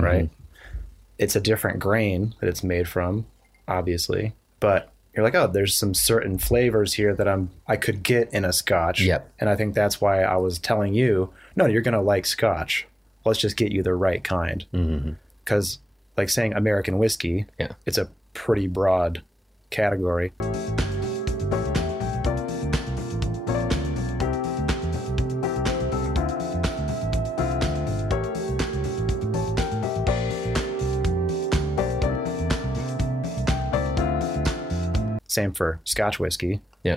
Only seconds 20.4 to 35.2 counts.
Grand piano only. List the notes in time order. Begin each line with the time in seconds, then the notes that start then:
Already playing: A3 E4 G4 C#5
21.51 A3 E4 G4 C#5
21.76 G4 E5
22.01 G5
22.25 C3 A#3 F4 D5
23.47 C3 A#3 F4 C#5
23.55 D5
24.20 C3 C4 E4 G4
25.42 C3 C4 E4 G4
25.68 E4 C5
25.92 C4 A4
26.16 D3 C4 E4 F4
27.37 D3 C4 E4 F4
28.11 A3 G4 A#4 C#5
29.34 C#5 A5
29.58 A#4 G5
29.83 G4 E5
30.07 A#3 G4 C5 D5
31.77 A#3 G4 C5 D5
32.02 C3 A#3 D#4 D5
32.09 E4
33.49 G5
33.72 C3 A#3 E4 C5 D5
33.97 D3 C4 E4 F4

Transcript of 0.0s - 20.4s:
right? it's a different grain that it's made from, obviously. But you're like, oh, there's some certain flavors here that I'm I could get in a scotch. Yep. And I think that's why I was telling you, no, you're gonna like scotch. Let's just get you the right kind. Mm-hmm. Because like saying American whiskey, Yeah. it's a pretty broad category.